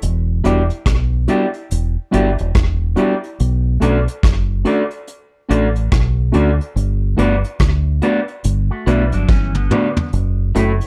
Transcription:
0.02 fingered electric bass E1, closed hi-hat
0.44 fingered electric bass E1, tine electric piano G3 B3 D4 F#4, clean electric guitar E4 G4 D5, closed hi-hat
0.70 closed hi-hat
0.86 fingered electric bass B1, kick, cross-stick, closed hi-hat
1.28 tine electric piano G3 B3 D4 F#4, clean electric guitar E4 G4 D5, closed hi-hat
1.54 closed hi-hat
1.71 fingered electric bass E1, closed hi-hat
2.11 fingered electric bass G1, tine electric piano G3 B3 D4 F#4, clean electric guitar E4 G4 D5, closed hi-hat
2.38 fingered electric bass E1, closed hi-hat
2.55 fingered electric bass E1, kick, cross-stick, closed hi-hat
2.96 tine electric piano G3 B3 D4 F#4, clean electric guitar E4 G4 D5, closed hi-hat
3.24 closed hi-hat
3.40 fingered electric bass B1, closed hi-hat
3.80 fingered electric bass B1, tine electric piano A3 C#4 D4 F#4, clean electric guitar F#4 A4 D5, closed hi-hat
4.08 closed hi-hat
4.23 fingered electric bass F#1, kick, cross-stick, closed hi-hat
4.64 tine electric piano A3 C#4 D4 F#4, clean electric guitar F#4 A4 D5, closed hi-hat
4.91 closed hi-hat
5.07 closed hi-hat
5.49 fingered electric bass A1, tine electric piano A3 C#4 D4 F#4, clean electric guitar F#4 A4 D5, closed hi-hat
5.75 closed hi-hat
5.92 fingered electric bass B1, kick, cross-stick, closed hi-hat
6.32 fingered electric bass D2, tine electric piano A3 C#4 D4 F#4, clean electric guitar F#4 A4 D5, closed hi-hat
6.61 closed hi-hat
6.76 fingered electric bass G1, closed hi-hat
7.17 fingered electric bass G1, tine electric piano A3 B3 D4 F#4, clean electric guitar F#4 B4 D5, closed hi-hat
7.44 closed hi-hat
7.59 fingered electric bass D2, kick, cross-stick, closed hi-hat
8.02 tine electric piano A3 B3 D4 F#4, clean electric guitar F#4 B4 D5, closed hi-hat
8.28 closed hi-hat
8.44 fingered electric bass G1, closed hi-hat
8.71 clean electric guitar A3 F#4
8.86 fingered electric bass B1, clean electric guitar G3 E4 F#4 B4 D5, tine electric piano A3 B3 D4 F#4, closed hi-hat
9.12 fingered electric bass G1, clean electric guitar F#3 D4, closed hi-hat
9.29 fingered electric bass G1, clean electric guitar E3 C#4, kick, high tom
9.55 clean electric guitar D3 B3, mid tom
9.71 tine electric piano A3 B3 D4 F#4, clean electric guitar F#4 B4 D5, mid tom
9.97 floor tom
10.13 fingered electric bass F#1, closed hi-hat
10.55 fingered electric bass F#1, tine electric piano A3 C#4 E4 F#4, clean electric guitar E4 A4 C#5, closed hi-hat
10.81 closed hi-hat

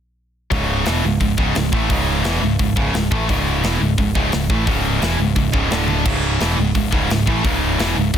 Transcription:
0.51 picked electric bass C#1, distorted electric guitar C#2 G#2 C#3, kick, open hi-hat
0.85 picked electric bass E1, distorted electric guitar E2 B2 E3, snare, open hi-hat
1.03 picked electric bass C#1, distorted electric guitar C#2 G#2
1.20 picked electric bass C#1, distorted electric guitar C#2 G#2, kick, open hi-hat
1.37 picked electric bass C#1, distorted electric guitar C#2 G#2 C#3, kick
1.55 picked electric bass C#1, distorted electric guitar C#2 G#2, snare, open hi-hat
1.72 picked electric bass A1, distorted electric guitar A2 E3 A3, kick
1.90 picked electric bass C#1, distorted electric guitar C#2 G#2 C#3, kick, open hi-hat
2.24 picked electric bass E1, distorted electric guitar E2 B2 E3, snare, open hi-hat
2.42 picked electric bass C#1, distorted electric guitar C#2 G#2
2.59 picked electric bass C#1, distorted electric guitar C#2 G#2, kick, open hi-hat
2.76 picked electric bass C#1, distorted electric guitar C#2 G#2 C#3, kick
2.94 picked electric bass C#1, distorted electric guitar C#2 G#2, snare, open hi-hat
3.11 picked electric bass A1, distorted electric guitar A2 E3 A3, kick
3.28 picked electric bass C#1, distorted electric guitar C#2 G#2 C#3, kick, open hi-hat
3.63 picked electric bass E1, distorted electric guitar E2 B2 E3, snare, open hi-hat
3.80 picked electric bass C#1, distorted electric guitar C#2 G#2
3.98 picked electric bass C#1, distorted electric guitar C#2 G#2, kick, open hi-hat
4.15 picked electric bass C#1, distorted electric guitar C#2 G#2 C#3, kick
4.32 picked electric bass C#1, distorted electric guitar C#2 G#2, snare, open hi-hat
4.50 picked electric bass A1, distorted electric guitar A2 E3 A3, kick
4.66 picked electric bass C#1, distorted electric guitar C#2 G#2 C#3, kick, open hi-hat
5.01 picked electric bass E1, distorted electric guitar E2 B2 E3, snare, open hi-hat
5.19 picked electric bass C#1, distorted electric guitar C#2 G#2
5.36 picked electric bass C#1, distorted electric guitar C#2 G#2, kick, open hi-hat
5.53 picked electric bass C#1, distorted electric guitar C#2 G#2 C#3, kick
5.71 picked electric bass D1, distorted electric guitar D2 A2 D3, snare, open hi-hat
5.88 high tom
6.05 picked electric bass C#1, distorted electric guitar C#2 G#2 C#3, kick, crash
6.40 picked electric bass E1, distorted electric guitar E2 B2 E3, snare, open hi-hat
6.57 picked electric bass C#1, distorted electric guitar C#2 G#2
6.75 picked electric bass C#1, distorted electric guitar C#2 G#2, kick, open hi-hat
6.91 picked electric bass C#1, distorted electric guitar C#2 G#2 C#3, kick
7.09 picked electric bass C#1, distorted electric guitar C#2 G#2, snare, open hi-hat
7.26 picked electric bass A1, distorted electric guitar A2 E3 A3, kick
7.42 picked electric bass C#1, distorted electric guitar C#2 G#2 C#3, kick, open hi-hat
7.78 picked electric bass E1, distorted electric guitar E2 B2 E3, snare, open hi-hat
7.96 picked electric bass C#1, distorted electric guitar C#2 G#2
8.14 picked electric bass C#1, distorted electric guitar C#2 G#2, kick, open hi-hat

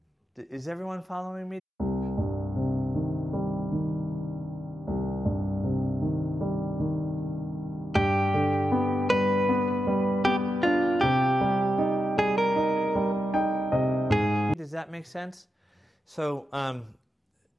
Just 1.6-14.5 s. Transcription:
1.80 grand piano C2
2.18 grand piano G2
2.56 grand piano C3
2.95 grand piano D#3
3.33 grand piano G3
3.72 grand piano D#3
4.87 grand piano C2
5.25 grand piano G2
5.64 grand piano C3
6.02 grand piano D#3
6.41 grand piano G3
6.80 grand piano D#3
7.95 grand piano G2, clean electric guitar G4
8.34 grand piano D3
8.71 grand piano B3
9.10 grand piano G3, clean electric guitar B4
9.49 grand piano B3
9.87 grand piano G3
10.25 grand piano B3, clean electric guitar G4
10.63 grand piano D4, clean electric guitar F4
11.01 grand piano C3, clean electric guitar G4
11.41 grand piano G3
11.78 grand piano D#4
12.18 grand piano G3, clean electric guitar G#4
12.38 clean electric guitar A#4
12.56 grand piano D#4
12.95 grand piano G3
13.34 grand piano D#4 G5
13.72 grand piano C3 D#5
14.10 grand piano G#2, clean electric guitar G#4
14.49 grand piano D#3

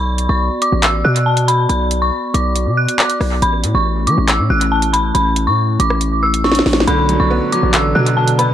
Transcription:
Already playing: 808-style bass B1, glass harmonica B3 F#4 D5, synth bell B5
0.18 closed hi-hat
0.29 808-style bass B1, synth bell C#6
0.62 synth bell D6, closed hi-hat
0.72 808-style bass A1
0.83 synth bell E6, clap, closed hi-hat
1.04 808-style bass B2, synth bell F#6
1.16 closed hi-hat
1.26 synth bell A5
1.37 closed hi-hat
1.48 synth bell B5, closed hi-hat
1.69 808-style bass B1, synth bell B5, closed hi-hat
1.91 closed hi-hat
2.02 synth bell C#6
2.34 808-style bass B1, synth bell D6, closed hi-hat
2.56 closed hi-hat
2.67 808-style bass B2
2.77 synth bell F#6
2.89 closed hi-hat
2.99 synth bell D6, clap
3.10 closed hi-hat
3.21 808-style bass B1, cross-stick, open hi-hat
3.42 808-style bass A1, glass harmonica A3 C#4 E4, synth bell B5, closed hi-hat
3.64 808-style bass A2, closed hi-hat
3.75 808-style bass A1, synth bell C#6
4.07 808-style bass E3, synth bell D6, closed hi-hat
4.18 808-style bass A1
4.28 synth bell E6, clap, closed hi-hat
4.39 808-style bass A2
4.50 808-style bass A1, synth bell F#6
4.61 closed hi-hat
4.72 synth bell A5
4.82 closed hi-hat
4.93 synth bell B5, closed hi-hat
5.15 808-style bass A1, synth bell B5, closed hi-hat
5.36 closed hi-hat
5.47 808-style bass A2, synth bell C#6
5.80 808-style bass A1, synth bell D6, closed hi-hat
5.90 cross-stick
6.01 closed hi-hat
6.23 synth bell E6
6.34 closed hi-hat
6.44 synth bell C#6, snare
6.52 snare, closed hi-hat
6.59 snare
6.66 808-style bass A1, snare, open hi-hat
6.73 snare
6.80 snare
6.87 808-style bass B1, grand piano D3, glass harmonica B3 F#4 D5, synth bell B5, closed hi-hat
7.09 grand piano F#3, closed hi-hat
7.20 808-style bass B1, synth bell C#6
7.31 grand piano B3
7.52 grand piano F#3, synth bell D6, closed hi-hat
7.63 808-style bass A1
7.74 grand piano D3, synth bell E6, clap, closed hi-hat
7.95 808-style bass B2, grand piano F#3, synth bell F#6
8.06 closed hi-hat
8.17 grand piano D3, synth bell A5
8.28 closed hi-hat
8.39 grand piano B3, synth bell B5, closed hi-hat

